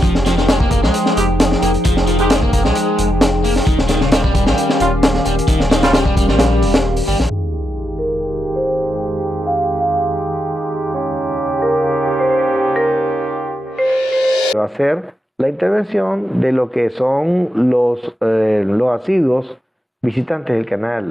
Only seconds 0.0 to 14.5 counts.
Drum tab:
HH |x-x-x-x-x-x-x-xx|x-xxx-x-x-x-x-o-|x-x-x-x-x-x-x-xx|x-xxx-x-x-ox-oo-|
SD |-oooo--o-o--oo--|-o--o--o----o--o|-oooo--o-o--oo--|-oooo--oo--o---o|
BD |o----oo---------|o----oo---------|o----oo---------|o----oo---------|

HH |----------------|----------------|----------------|----------------|
SD |----------------|----------------|----------------|----------------|
BD |----------------|----------------|----------------|----------------|